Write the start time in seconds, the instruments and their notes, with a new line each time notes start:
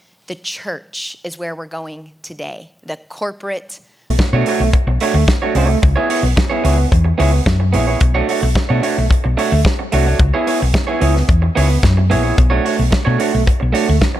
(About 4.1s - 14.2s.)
4.19 muted clean electric guitar stroke, muted fingered electric bass stroke, kick, snare
4.33 fingered electric bass B2, clean electric guitar A3 D4 F#4 C#5
4.46 clean electric guitar A3 D4 F#4 C#5, open hi-hat
4.60 fingered electric bass B1, muted clean electric guitar stroke
4.73 muted clean electric guitar stroke, kick, closed hi-hat
4.87 fingered electric bass B1, muted clean electric guitar stroke
5.00 clean electric guitar A3 D4 F#4 C#5, open hi-hat
5.14 fingered electric bass D2, muted clean electric guitar stroke
5.28 muted clean electric guitar stroke, kick, snare, closed hi-hat
5.42 clean electric guitar A3 D4 F#4 C#5
5.55 fingered electric bass C2, clean electric guitar A3 D4 F#4 C#5, open hi-hat
5.69 muted clean electric guitar stroke
5.82 fingered electric bass C#2, muted clean electric guitar stroke, kick, closed hi-hat
5.96 clean electric guitar B3 E4 G#4 C#5
6.09 clean electric guitar B3 E4 G#4 C#5, open hi-hat
6.23 fingered electric bass B1, muted clean electric guitar stroke
6.36 muted clean electric guitar stroke, kick, snare, closed hi-hat
6.50 clean electric guitar B3 E4 G#4 C#5
6.64 fingered electric bass C#2, clean electric guitar B3 E4 G#4 C#5, open hi-hat
6.77 muted clean electric guitar stroke
6.91 fingered electric bass E2, muted clean electric guitar stroke, kick, closed hi-hat
7.05 muted clean electric guitar stroke
7.18 fingered electric bass C#2, clean electric guitar B3 E4 G#4 C#5, open hi-hat
7.32 muted clean electric guitar stroke
7.46 fingered electric bass F#2, muted clean electric guitar stroke, kick, snare, closed hi-hat
7.60 muted clean electric guitar stroke
7.73 fingered electric bass A#1, clean electric guitar B3 E4 G#4 C#5, open hi-hat
7.87 clean electric guitar B3 E4 G#4 C#5
8.00 fingered electric bass B1, muted clean electric guitar stroke, kick, closed hi-hat
8.15 clean electric guitar A3 D4 F#4 C#5
8.28 clean electric guitar A3 D4 F#4 C#5, open hi-hat
8.42 fingered electric bass B1, muted clean electric guitar stroke
8.55 muted clean electric guitar stroke, kick, snare
8.69 fingered electric bass B2, clean electric guitar A3 D4 F#4 C#5
8.82 clean electric guitar A3 D4 F#4 C#5, open hi-hat
8.97 fingered electric bass B1, muted clean electric guitar stroke
9.10 muted clean electric guitar stroke, kick, closed hi-hat
9.24 fingered electric bass B1, muted clean electric guitar stroke
9.37 clean electric guitar A3 D4 F#4 C#5, open hi-hat
9.52 fingered electric bass D2, muted clean electric guitar stroke
9.65 muted clean electric guitar stroke, kick, snare, closed hi-hat
9.79 muted clean electric guitar stroke
9.92 fingered electric bass C2, clean electric guitar A3 D4 F#4 C#5, open hi-hat
10.06 clean electric guitar A3 D4 F#4 C#5
10.19 fingered electric bass C#2, kick, closed hi-hat
10.34 clean electric guitar B3 E4 G#4 C#5
10.47 clean electric guitar B3 E4 G#4 C#5, open hi-hat
10.60 fingered electric bass B1, muted clean electric guitar stroke
10.74 muted clean electric guitar stroke, kick, snare, closed hi-hat
10.87 clean electric guitar B3 E4 G#4 C#5
11.00 fingered electric bass C#2, clean electric guitar B3 E4 G#4 C#5, open hi-hat
11.15 muted clean electric guitar stroke, snare
11.28 fingered electric bass E2, muted clean electric guitar stroke, kick, closed hi-hat
11.42 muted clean electric guitar stroke
11.55 fingered electric bass C#2, clean electric guitar B3 E4 G#4 C#5, open hi-hat
11.69 muted clean electric guitar stroke
11.83 fingered electric bass F#2, muted clean electric guitar stroke, kick, snare, closed hi-hat
11.97 muted clean electric guitar stroke
12.10 fingered electric bass A#1, clean electric guitar B3 E4 G#4 C#5, open hi-hat
12.23 clean electric guitar B3 E4 G#4 C#5
12.37 fingered electric bass B1, muted clean electric guitar stroke, kick, closed hi-hat
12.50 clean electric guitar A3 D4 F#4 C#5
12.64 clean electric guitar A3 D4 F#4 C#5, open hi-hat
12.77 fingered electric bass B1, muted clean electric guitar stroke
12.91 muted clean electric guitar stroke, muted fingered electric bass stroke, kick, snare, closed hi-hat
13.05 fingered electric bass B2, clean electric guitar A3 D4 F#4 C#5
13.19 clean electric guitar A3 D4 F#4 C#5, open hi-hat
13.33 fingered electric bass B1, muted clean electric guitar stroke
13.47 muted clean electric guitar stroke, kick, closed hi-hat
13.60 fingered electric bass B1, muted clean electric guitar stroke
13.73 clean electric guitar A3 D4 F#4 C#5, open hi-hat
13.88 fingered electric bass D2, muted clean electric guitar stroke
14.01 muted clean electric guitar stroke, kick, snare, closed hi-hat
14.15 muted clean electric guitar stroke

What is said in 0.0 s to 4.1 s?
the church is where we're going today. The corporate